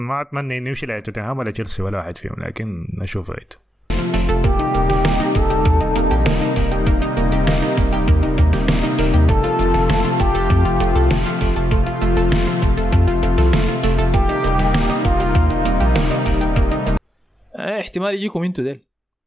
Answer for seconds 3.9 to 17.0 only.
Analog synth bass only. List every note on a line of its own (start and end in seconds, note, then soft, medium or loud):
4.14 4.27 F1 medium
4.29 4.42 F1 medium
4.44 4.57 D#1 loud
4.74 4.88 D#1 medium
4.89 5.03 D#1 medium
5.05 5.18 D#1 loud
5.35 5.48 D#1 loud
5.50 5.64 D#1 medium
5.65 5.79 D#2 loud
5.80 5.94 D#1 medium
5.96 6.09 D#1 medium
6.11 6.24 A#1 medium
6.26 6.39 D#1 loud
6.56 6.70 D#1 medium
6.71 6.85 D#1 medium
6.87 7.00 D#1 loud
7.17 7.30 D#1 medium
7.32 7.45 D#1 medium
7.47 7.60 D#1 loud
7.77 7.91 D#1 loud
7.92 8.06 D#1 medium
8.08 8.21 D#2 loud
8.23 8.36 D#1 medium
8.38 8.51 D#2 loud
8.53 8.67 D#1 medium
8.68 8.82 D#1 loud
8.98 9.12 D#1 medium
9.14 9.27 D#2 medium
9.29 9.42 F1 loud
9.59 9.73 F1 loud
9.74 9.88 F1 medium
9.89 10.03 F1 loud
10.20 10.33 F1 loud
10.35 10.48 F1 medium
10.50 10.64 F2 loud
10.65 10.79 F1 medium
10.80 10.94 F1 loud
10.95 11.09 C2 medium
11.10 11.24 F1 loud
11.41 11.54 F1 loud
11.56 11.69 F1 medium
11.71 11.85 F1 loud
12.01 12.15 F1 medium
12.17 12.30 F1 medium
12.32 12.45 F1 loud
12.62 12.76 F1 loud
12.77 12.91 F1 medium
12.92 13.06 F2 loud
13.07 13.21 F1 medium
13.23 13.36 F1 loud
13.38 13.51 C2 medium
13.53 13.67 F1 loud
13.83 13.97 F1 loud
13.99 14.12 F1 medium
14.14 14.27 D#1 loud
14.44 14.57 D#1 medium
14.59 14.73 D#1 medium
14.74 14.88 D#1 loud
15.05 15.18 D#1 loud
15.20 15.33 D#1 medium
15.35 15.48 D#2 loud
15.50 15.63 D#1 medium
15.65 15.79 D#1 medium
15.80 15.94 A#1 medium
15.95 16.09 D#1 loud
16.26 16.39 D#1 loud
16.41 16.55 D#1 medium
16.56 16.70 D#1 loud
16.86 16.97 D#1 loud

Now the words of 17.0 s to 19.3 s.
آه، احتمال يجيكم أنتوا ديل